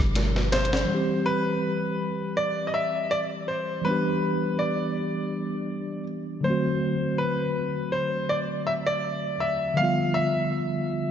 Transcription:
Already playing: G1 B2 F3 G3 D4 G4 B4
0.15 snare, closed hi-hat
0.36 snare
0.52 C5, snare, closed hi-hat, open hi-hat
0.65 closed hi-hat
0.73 snare
0.77 closed hi-hat
0.85 E3 G3
0.92 C4 G4
1.26 B4
2.37 D5
2.67 D#5
2.74 E5
3.11 D5
3.48 C5
3.81 E3 G3 B4
3.86 B3 D4
3.91 G4
4.59 D5
6.41 D3 F#3 C5
6.45 A3 C4
6.50 F#4
7.18 B4
7.92 C5
8.29 D5
8.67 E5
8.87 D5
9.40 E5
9.74 D3 F3 F5
9.79 G3 B3
9.83 F4
10.14 E5

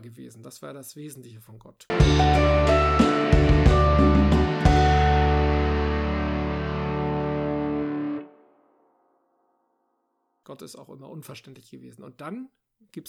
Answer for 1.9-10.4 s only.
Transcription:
Already playing: F3 A3 C4 F4 A4 F5
1.99 D2 D3 A3 D4 F#4 A4, kick, crash
2.04 D4
2.19 F#5
2.33 D3 A3 D4 F#4 A4 D5
2.67 D4 F#4 A4 E5, ride
2.99 D3 A3 D4 F#4 A4, snare, ride
3.32 D2 D3 D4 F#4 A4, kick, ride
3.49 D2, kick
3.65 D2 D3 A3 D4 F#4 A4, kick, snare
3.70 D5
3.98 D4 F#4 A4, high tom
4.15 high tom
4.32 D3 A3 D4 F#4 A4, mid tom
4.60 D3
4.65 D2 D3 F#3 A3 D4 F#4 A4 F#5, kick, crash
4.69 D4 F#4
4.76 A4

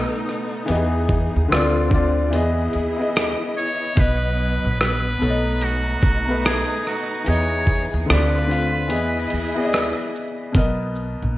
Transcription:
Already playing: B2 A3 B3 D#4 A4 D#5
0.29 cross-stick, shaker
0.66 E2 E3 B3 G4 G#4, closed hi-hat
0.70 D#5
0.75 G#4
1.09 kick, shaker
1.36 D#2
1.48 D2 D3 A3 C4 F4, cross-stick, closed hi-hat
1.53 D5
1.89 D3 C4 F4, kick
1.94 D5, shaker
2.30 E2 E3 B3 E4 G#4 D#5, closed hi-hat
2.35 D#5
2.73 D#2, closed hi-hat, shaker
2.96 B3 E4 G#4
3.02 D#5
3.16 cross-stick, closed hi-hat
3.58 C#5, shaker
3.95 B1 B2 F#3 B3 B4, kick, closed hi-hat
3.99 B4 D#5
4.38 shaker
4.65 A#1
4.81 B4, cross-stick, closed hi-hat
5.19 B1 B2 A3 B3 D#4 A4
5.23 C#5, closed hi-hat, shaker
5.30 D#5
5.61 F#4, closed hi-hat
6.02 B1, kick, closed hi-hat, shaker
6.26 B2 A3 B3
6.31 B4
6.45 G#4, cross-stick, closed hi-hat
6.87 F#4, cross-stick, shaker
7.24 E2 E3 B3 G#4, closed hi-hat
7.29 C#5 D#5
7.67 kick, shaker
7.93 D#2
8.06 D3 A3 C4 F4
8.10 D2 B4 D5, cross-stick, closed hi-hat
8.47 D3 C4 F4, closed hi-hat, shaker
8.52 F5
8.88 E2 E3 B3 E4 G#4 D#5, closed hi-hat
8.92 B3 G#4 D#5
9.30 D#2, closed hi-hat, shaker
9.54 B3 E4 G#4
9.59 D5
9.65 D#5
9.73 cross-stick, closed hi-hat
10.16 shaker
10.52 B1 B2 B3 A#4, kick, closed hi-hat
10.57 D#5
10.95 shaker
11.22 A#1

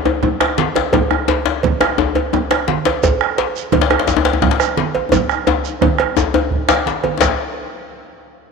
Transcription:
0.05 cowbell, djembe slap, djembe tone
0.23 bombo low, djembe tone, low conga
0.40 bombo rim, cowbell, djembe slap, high conga
0.58 bombo rim, djembe slap, high conga
0.75 cowbell, djembe slap, djembe tone, high conga
0.93 bombo low, cowbell, djembe tone, djembe bass, low conga
1.11 bombo rim, djembe slap, djembe tone
1.28 bombo rim, cowbell, djembe slap, djembe tone, high conga
1.46 djembe slap
1.63 bombo low, cowbell, high conga, low conga
1.81 bombo rim, cowbell, djembe slap, djembe tone
1.98 djembe slap, djembe tone, djembe bass
2.15 cowbell, djembe slap, djembe tone
2.33 djembe tone, low conga
2.51 bombo rim, cowbell, djembe slap, high conga
2.68 bombo rim, djembe slap, high conga
2.85 cowbell, djembe slap, djembe tone
3.03 bombo low, cowbell, low conga, djembe bass, shekere
3.21 bombo rim, djembe slap
3.38 bombo rim, cowbell, djembe slap, high conga
3.56 shekere
3.72 bombo low, cowbell, high conga, djembe tone, low conga
3.81 djembe slap
3.90 bombo rim, cowbell, djembe tone
3.99 djembe slap
4.07 djembe slap, djembe bass, shekere
4.17 djembe tone
4.25 cowbell, djembe slap
4.33 djembe tone
4.42 bombo low, djembe slap, low conga
4.51 djembe slap
4.60 bombo rim, cowbell, high conga, shekere
4.77 bombo rim, djembe slap, high conga
4.95 cowbell, high conga, djembe tone
5.12 bombo low, cowbell, djembe slap, djembe tone, djembe bass, low conga, shekere
5.29 bombo rim, shekere
5.47 bombo rim, cowbell, djembe slap, high conga, djembe tone
5.64 bombo rim, shekere
5.81 bombo rim, bombo low, cowbell, high conga, djembe tone, low conga
5.98 bombo rim, cowbell, djembe slap, high conga, djembe tone
6.17 djembe slap, djembe tone, djembe bass, shekere
6.34 cowbell, djembe tone
6.51 bombo low, low conga
6.69 bombo rim, cowbell, djembe slap, low conga, shekere
6.70 djembe slap
6.86 bombo rim, djembe slap, high conga, shekere
7.03 bombo rim, cowbell, high conga, djembe tone
7.20 bombo low, cowbell, djembe slap, djembe bass, low conga, shekere

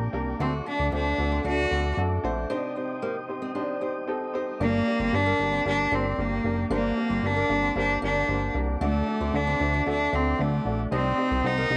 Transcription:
Already playing: G2 A#3 D4 G4 A#4 C5 D5 G5 A#5 D6
0.13 C2 A#3 D4 G4 A#4 D5
0.39 D2 D3 A3 C4 D4 F#4 A4 F#5 D6
0.65 A3 D4 F#4 A4
0.79 D2
0.92 D2 A3 C4 D4 F#4 C5
1.18 D2 A3 D4 F#4 A4
1.32 C4
1.44 D2 A3 D4 F#4 A4
1.71 D2 A3 C4 D4 F#4 A4
1.97 F#2 A3 D4 F#4 A4
2.23 A#1 A3 D4 F#4 C5
2.50 C3 C4 D4 D#4 G4 C5 D#5 G5 D#6
2.76 C4 D#4 G4 C5
3.02 A#3 C4 D#4 G4 C5
3.29 C4 D#4 G4 C5
3.42 C4
3.55 C4 D4 D#4 G4 C5
3.81 C4 D#4 G4 C5
4.08 C4 D#4 G4 A4
4.34 C4 D#4 G4 C5
4.60 G1 G2 A#3 D4 G4 A#4 D5 G5 D6
4.86 A#3 D4 G4 A#4 D5
5.00 G1 C4
5.13 G1 A#3 D4 G4 A#4 D5
5.26 A#3
5.39 G1 A#3 D4 G4 A#4 D5
5.52 C4
5.65 G1 A#3 D4 G4 A#4 D5
5.92 G1 A#3 C4 D4 G4 A#4 C5
6.18 G1 A#3 D4 G4 A#4 D5
6.44 F#1 A#3 D4 G4 A#4 D5
6.70 G1 G2 A#3 D4 G4 A#4 C5 F#5
6.97 A#3 D4 G4 A#4 D5
7.10 G1 C4
7.23 G1 A#3 D4 G4 A#4 D5
7.36 A#3
7.49 G1 A#3 D4 G4 A#4 D5
7.62 C4
7.76 G1 A#3 D4 G4 A#4 C5
8.02 G1 A#3 D4 G4 A#4 D5
8.28 G1 A#3 D4 G4 A#4 C5
8.54 C2 A#3 D4 G4 A#4 D5
8.81 D2 D3 A3 D4 F#4 A4 D5 F#5
9.07 A3 D4 F#4 A4 D5
9.20 D2 C4
9.34 D2 A3 D4 F#4 A4 D5
9.47 C4
9.60 D2 A3 D4 F#4 A4 C5
9.74 D4
9.86 D2 A3 D4 F#4 A4 D5
10.12 D2 A3 C4 D4 F#4 A4 D5
10.39 D2 A3 D4 F#4 A4 D5
10.65 A#1 A3 D4 F#4 A4 D5
10.91 C2 C3 C4 D4 D#4 G4 C5 D#5 G5 D#6
11.17 C4 D#4 G4 C5 D#5
11.31 C2 C4
11.44 C2 C4 D#4 G4 C5 F#5
11.58 A#3
11.70 C2 C4 D#4 G4 C5 D#5

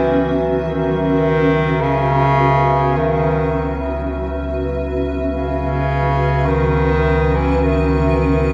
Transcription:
Already playing: C#2 C#3 E3 C#4 F#4 B4 E5
0.64 D#3
1.81 C#3
2.96 D#3
5.28 C#3
6.46 D#3
7.34 E3
7.62 D#3

